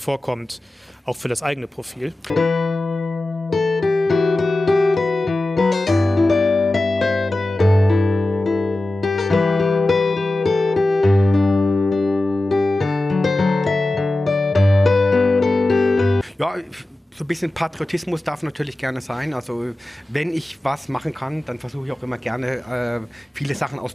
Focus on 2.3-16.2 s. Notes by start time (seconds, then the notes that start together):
Already playing: E4
2.36 E3 B4
3.53 A4
3.82 G4
4.10 E3 F#4
4.39 F#4
4.67 G4
4.97 B4
5.27 E3
5.57 F#3 B4
5.72 C5
5.86 G2 B3 E4 D5
6.17 E4
6.29 D5
6.74 E5
7.01 C5
7.32 B4
7.59 G2 A4
7.89 E4
8.46 E4
9.03 G4
9.18 A4
9.30 E3 G3 G4 B4
9.59 G4
9.89 B4
10.16 G4
10.46 A4
10.76 G4
11.03 G2 G3 D4
11.34 D4
11.92 D4
12.51 G4
12.80 D3 A4
13.10 F#3
13.24 C5
13.38 F#3 A4
13.66 E5
13.97 D3
14.26 D5
14.55 G2 D5
14.86 B4
15.12 B3 G4
15.42 A4
15.70 G4
15.97 G2 B4